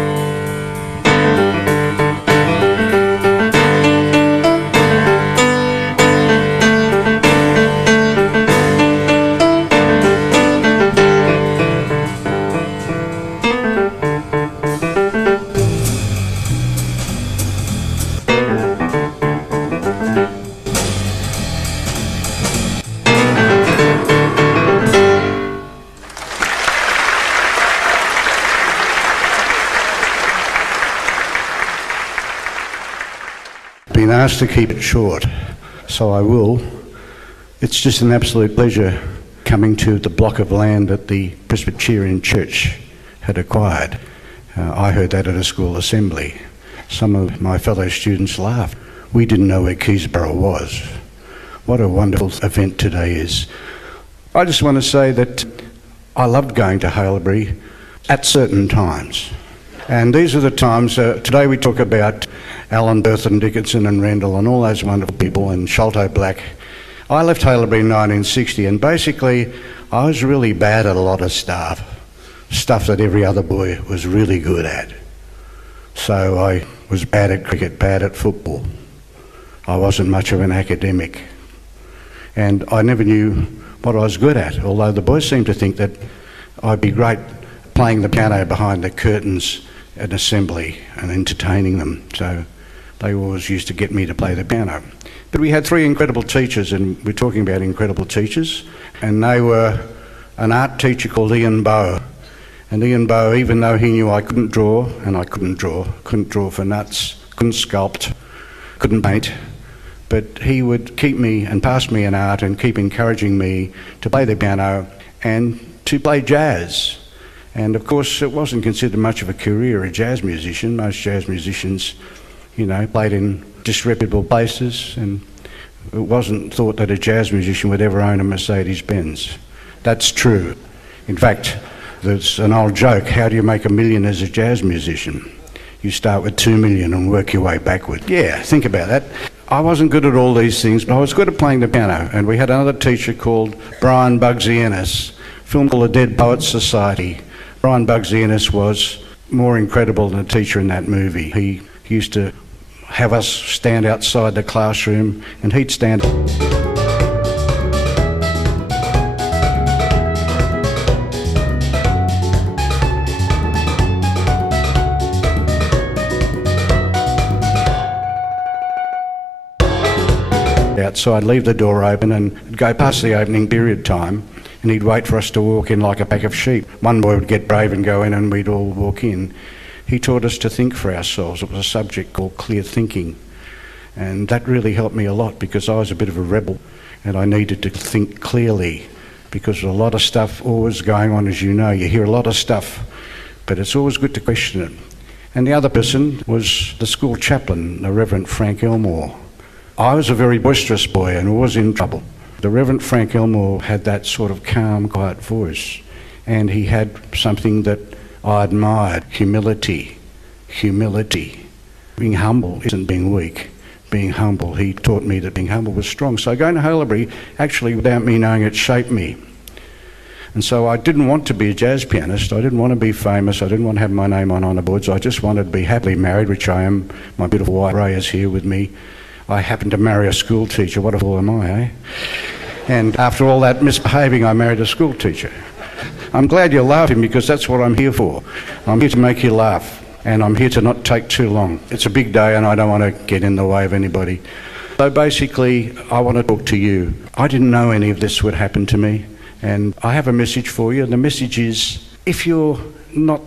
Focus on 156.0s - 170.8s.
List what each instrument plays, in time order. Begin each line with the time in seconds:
Already playing: steel pan B4
156.03 fingered electric bass D2, nylon-string guitar D4 F#4 A4, kick, closed hi-hat
156.27 closed hi-hat, high conga
156.40 nylon-string guitar D4 F#4 A4, steel pan A4, cross-stick, closed hi-hat
156.51 steel pan C#5, kick, closed hi-hat
156.64 nylon-string guitar D4 F#4 G#4, high conga
156.76 fingered electric bass A1, steel pan D5, closed hi-hat, low conga
156.86 steel pan D5, cross-stick, closed hi-hat
156.94 steel pan D5
157.00 nylon-string guitar D4 F#4 A4, steel pan D5, kick, closed hi-hat
157.08 steel pan D5
157.16 steel pan D5
157.22 nylon-string guitar D4 F#4 A4, steel pan D5, closed hi-hat
157.28 steel pan D5
157.37 fingered electric bass D2, steel pan D5, closed hi-hat
157.49 fingered electric bass C#2, steel pan C#5, kick, cross-stick, closed hi-hat
157.61 nylon-string guitar D4 F#4 A4, high conga
157.72 steel pan D5, closed hi-hat, low conga
157.86 cross-stick, closed hi-hat, high conga
157.97 fingered electric bass E2, nylon-string guitar B3 E4 G#4, steel pan E5, kick, closed hi-hat
158.21 steel pan E5, closed hi-hat, high conga
158.34 nylon-string guitar B3 E4 G#4, closed hi-hat
158.45 kick, closed hi-hat
158.58 nylon-string guitar B3 E4 B4, high conga
158.70 fingered electric bass B1, steel pan F#5, closed hi-hat, low conga
158.83 cross-stick, closed hi-hat
158.94 nylon-string guitar B3 E4 G#4, steel pan G#5, kick, closed hi-hat
159.18 nylon-string guitar B3 E4 G#4, steel pan F#5, closed hi-hat
159.31 fingered electric bass E2, steel pan E5, closed hi-hat
159.42 fingered electric bass C#2, steel pan F#5, kick, cross-stick, closed hi-hat
159.55 nylon-string guitar B3 E4 G#4, high conga
159.66 steel pan F#5, closed hi-hat, low conga
159.79 steel pan E5, cross-stick, closed hi-hat, high conga
159.90 fingered electric bass E2, nylon-string guitar B3 E4 G#4, steel pan E5, kick, closed hi-hat
159.99 steel pan E5
160.06 steel pan E5
160.15 steel pan E5, closed hi-hat, high conga
160.22 steel pan E5
160.28 nylon-string guitar B3 E4 B4, steel pan E5, cross-stick, closed hi-hat
160.36 steel pan E5, kick, closed hi-hat
160.44 steel pan E5
160.52 nylon-string guitar B3 E4 G#4, steel pan E5, high conga
160.63 fingered electric bass B1, steel pan C#5, closed hi-hat, low conga
160.76 cross-stick, closed hi-hat
160.87 nylon-string guitar B3 E4 B4, steel pan B4, kick, closed hi-hat, high conga
161.12 nylon-string guitar B3 E4 G#4, closed hi-hat
161.25 fingered electric bass E2, closed hi-hat, high conga
161.35 fingered electric bass C#2, steel pan D#5, kick, cross-stick, closed hi-hat, high conga
161.49 nylon-string guitar B3 E4 B4, high conga
161.61 closed hi-hat, low conga
161.73 steel pan E5, cross-stick, closed hi-hat, low conga
161.84 fingered electric bass F#2, nylon-string guitar C#4 F#4 A4, steel pan F#5, kick, closed hi-hat
162.08 closed hi-hat, high conga
162.22 nylon-string guitar C#4 F#4 A4, closed hi-hat
162.33 kick, closed hi-hat
162.46 nylon-string guitar C#4 F#4 A4, high conga
162.57 fingered electric bass C#2, steel pan G#5, closed hi-hat
162.70 cross-stick, closed hi-hat
162.82 nylon-string guitar C#4 F#4 A4, steel pan A5, kick, closed hi-hat
162.91 steel pan A5
162.98 steel pan A5
163.05 nylon-string guitar C#4 F#4 A4, steel pan A5, closed hi-hat
163.13 steel pan A5
163.19 fingered electric bass F#2, steel pan A5, closed hi-hat
163.28 fingered electric bass D#2, steel pan A5, kick, cross-stick, closed hi-hat
163.36 steel pan A5
163.43 nylon-string guitar C#4 F#4 A4, steel pan A5, high conga
163.54 steel pan A5, closed hi-hat, low conga
163.67 cross-stick, closed hi-hat, high conga
163.79 fingered electric bass F#2, nylon-string guitar C#4 F#4 A4, steel pan A5, kick, closed hi-hat
164.02 steel pan G#5, closed hi-hat, high conga
164.16 nylon-string guitar C#4 F#4 A4, cross-stick, closed hi-hat
164.27 steel pan F#5, kick, closed hi-hat
164.40 nylon-string guitar C#4 F#4 A4, high conga
164.51 fingered electric bass C#2, steel pan E5, closed hi-hat, low conga
164.64 cross-stick, closed hi-hat
164.75 nylon-string guitar C#4 F#4 A4, steel pan F#5, kick, closed hi-hat
164.99 nylon-string guitar C#4 F#4 A4, closed hi-hat
165.12 fingered electric bass F#2, closed hi-hat
165.23 fingered electric bass D#2, steel pan E5, kick, cross-stick, closed hi-hat
165.37 nylon-string guitar C#4 F#4 A4, high conga
165.47 steel pan D#5, closed hi-hat, low conga
165.61 cross-stick, closed hi-hat, high conga
165.72 fingered electric bass B1, nylon-string guitar D#4 F#4 B4, steel pan C#5, kick, closed hi-hat
165.96 steel pan D#5, closed hi-hat, high conga
166.10 nylon-string guitar D#4 F#4 B4, closed hi-hat
166.21 kick, closed hi-hat
166.34 nylon-string guitar D#4 F#4 B4, high conga
166.45 fingered electric bass F#2, steel pan D#5, closed hi-hat, low conga
166.57 cross-stick, closed hi-hat
166.69 nylon-string guitar D#4 F#4 B4, steel pan E5, kick, closed hi-hat
166.94 nylon-string guitar D#4 F#4 B4, steel pan F#5, closed hi-hat
167.06 fingered electric bass B1, closed hi-hat
167.18 fingered electric bass G#1, kick, cross-stick, closed hi-hat
167.31 nylon-string guitar D#4 F#4 B4, high conga
167.42 steel pan F#5, closed hi-hat, low conga
167.50 steel pan F#5
167.54 cross-stick, closed hi-hat, high conga
167.58 steel pan F#5
167.65 steel pan F#5, kick, crash
167.72 steel pan F#5
167.80 steel pan F#5
167.87 steel pan F#5
167.94 steel pan F#5
168.03 steel pan F#5
168.09 steel pan F#5
168.16 steel pan F#5
168.24 steel pan F#5
168.31 steel pan F#5
168.38 steel pan F#5
168.46 steel pan F#5
168.54 steel pan F#5
168.62 steel pan F#5
168.70 steel pan F#5
168.77 steel pan F#5
168.85 steel pan F#5
168.93 steel pan F#5
169.60 fingered electric bass F#1, nylon-string guitar C#4 F#4 A4, steel pan E4 C#5, kick, crash
169.83 steel pan G#4 E5, cross-stick, closed hi-hat
169.96 fingered electric bass F#1, nylon-string guitar C#4 F#4 A4, closed hi-hat, high conga
170.09 kick, closed hi-hat
170.32 nylon-string guitar C#4 F#4 G#4, steel pan B4 F#5, closed hi-hat, high conga, low conga
170.45 fingered electric bass C#2, cross-stick, closed hi-hat
170.56 fingered electric bass B1, nylon-string guitar B3 D#4 F#4, kick, closed hi-hat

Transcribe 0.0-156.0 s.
Asked to keep it short, so I will. It's just an absolute pleasure coming to the block of land that the Presbyterian Church had acquired. Uh, I heard that at a school assembly. Some of my fellow students laughed. We didn't know where Keysborough was. What a wonderful event today is. I just want to say that I loved going to Haileybury at certain times. And these are the times, uh, today we talk about Alan Burton Dickinson and Rendall and all those wonderful people and Sholto Black. I left Haileybury in 1960 and basically I was really bad at a lot of stuff, stuff that every other boy was really good at. So I was bad at cricket, bad at football. I wasn't much of an academic. And I never knew what I was good at, although the boys seemed to think that I'd be great playing the piano behind the curtains at assembly and entertaining them. So they always used to get me to play the piano. But we had three incredible teachers, and we're talking about incredible teachers, and they were an art teacher called Ian Bowe. And Ian Bowe, even though he knew I couldn't draw, and I couldn't draw, couldn't draw for nuts, couldn't sculpt, couldn't paint, but he would keep me and pass me an art and keep encouraging me to play the piano and to play jazz. And of course, it wasn't considered much of a career, a jazz musician. Most jazz musicians, you know, played in disreputable places, and it wasn't thought that a jazz musician would ever own a Mercedes Benz. That's true. In fact, there's an old joke how do you make a million as a jazz musician? You start with two million and work your way backward. Yeah, think about that. I wasn't good at all these things, but I was good at playing the piano. And we had another teacher called Brian Bugsy Ennis, film called The Dead Poets Society. Brian Bugsy Ennis was more incredible than a teacher in that movie. He used to have us stand outside the classroom and he'd stand